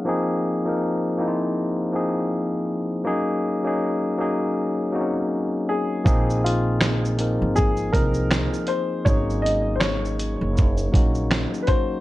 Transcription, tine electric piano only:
X:1
M:4/4
L:1/16
Q:"Swing 16ths" 1/4=80
K:Bbm
V:1 name="Tine electric piano"
[F,B,CEA]3 [F,B,CEB]3 [F,B,CE=EF]3 z [F,B,C_EA]4- [F,B,CEA] z | [G,B,DEA]3 [G,B,DEA]3 [G,B,DEA]3 z [G,B,CDEG]4- [G,B,CDEG] z | [F,B,CEA]4- [F,B,CEA] z [F,B,CEB]3 z [F,B,CEA]4- [F,B,CEA] z | [G,B,DEA]6- [G,B,DEA] z3 [G,B,DEG]3 z [G,B,DEG]2 |]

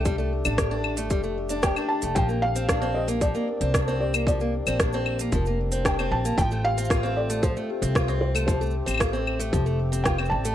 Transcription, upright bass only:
X:1
M:4/4
L:1/16
Q:1/4=114
K:Bb
V:1 name="Upright bass" clef=bass
C,,3 A,,,4- A,,, F,,,4- F,,, z2 F,,, | B,,,8- B,,, z2 C,,4- C,,- | C,,3 B,,,4- B,,, F,,,6 B,,,2 | A,,,8- A,,, z2 C,,4- C,,- |
C,,3 A,,,4- A,,, F,,,6 A,,,2 |]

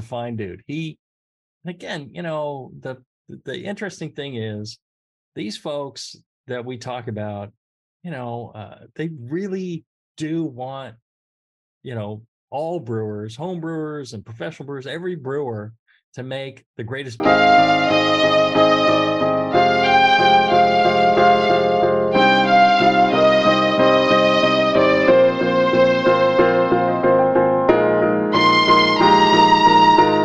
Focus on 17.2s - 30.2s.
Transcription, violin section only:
X:1
M:4/4
L:1/8
Q:1/4=92
K:Bbmix
V:1 name="Violin section"
f2 e2 e2 z f | g2 f2 f2 z g | f2 e2 e3 d | c6 z2 |
z2 c'2 b4 |]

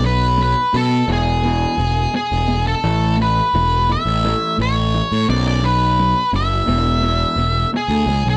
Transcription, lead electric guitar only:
X:1
M:4/4
L:1/16
Q:1/4=86
K:Emix
V:1 name="Lead electric guitar"
B2 B2 A2 G6 G3 A- | A2 B4 e4 c4 d d | B4 e8 G3 A |]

